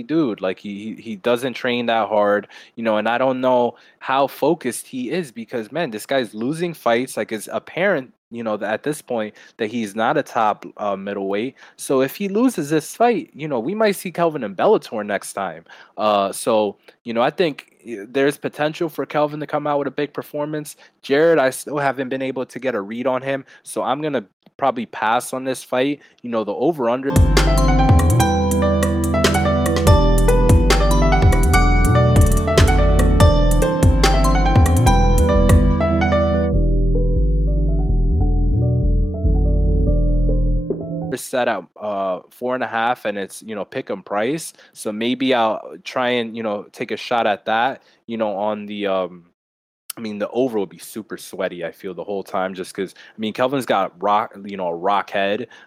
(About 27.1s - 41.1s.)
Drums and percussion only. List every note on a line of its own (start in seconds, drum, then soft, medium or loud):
27.16 kick loud
27.16 closed hi-hat loud
27.37 snare loud
27.37 clap loud
27.58 closed hi-hat medium
27.89 kick loud
27.99 cross-stick medium
27.99 closed hi-hat medium
28.10 closed hi-hat medium
28.20 closed hi-hat loud
28.51 closed hi-hat medium
28.83 cross-stick loud
28.83 closed hi-hat medium
29.04 closed hi-hat medium
29.24 snare loud
29.24 clap medium
29.34 closed hi-hat medium
29.66 cross-stick medium
29.66 closed hi-hat medium
29.76 snare medium
29.87 kick loud
29.87 closed hi-hat loud
30.18 closed hi-hat medium
30.29 closed hi-hat medium
30.49 kick loud
30.49 closed hi-hat loud
30.70 snare loud
30.70 clap loud
30.91 closed hi-hat medium
31.22 kick loud
31.32 cross-stick medium
31.32 closed hi-hat medium
31.43 closed hi-hat medium
31.54 closed hi-hat loud
31.85 closed hi-hat medium
32.16 kick loud
32.16 closed hi-hat medium
32.21 closed hi-hat medium
32.26 closed hi-hat medium
32.32 closed hi-hat medium
32.37 closed hi-hat medium
32.58 kick loud
32.58 snare loud
32.58 clap medium
32.68 closed hi-hat medium
32.99 cross-stick loud
32.99 closed hi-hat medium
33.20 kick loud
33.20 closed hi-hat loud
33.51 closed hi-hat medium
33.62 closed hi-hat medium
33.83 kick loud
33.83 closed hi-hat medium
34.04 snare loud
34.04 clap loud
34.24 closed hi-hat medium
34.56 kick loud
34.66 cross-stick medium
34.66 closed hi-hat medium
34.77 closed hi-hat medium
34.87 closed hi-hat medium
35.18 closed hi-hat medium
35.49 kick loud
35.49 cross-stick loud
35.49 closed hi-hat medium
36.85 closed hi-hat medium
36.95 closed hi-hat medium
37.16 closed hi-hat medium
37.58 closed hi-hat medium
37.99 closed hi-hat medium
38.10 closed hi-hat medium
38.20 closed hi-hat medium
38.51 closed hi-hat medium
38.83 closed hi-hat medium
38.88 closed hi-hat medium
38.93 closed hi-hat medium
38.98 closed hi-hat medium
39.04 closed hi-hat medium
39.34 closed hi-hat medium
39.66 closed hi-hat medium
39.87 closed hi-hat medium
40.18 closed hi-hat medium
40.29 closed hi-hat medium
40.49 closed hi-hat medium
40.70 snare loud
40.70 clap loud
40.91 closed hi-hat medium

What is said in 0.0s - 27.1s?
dude. Like he he doesn't train that hard, you know, and I don't know how focused he is because man, this guy's losing fights. Like it's apparent you know, at this point that he's not a top uh, middleweight. So if he loses this fight, you know, we might see Kelvin in Bellator next time. Uh, so you know, I think there's potential for Kelvin to come out with a big performance. Jared, I still haven't been able to get a read on him, so I'm gonna probably pass on this fight. You know, the over under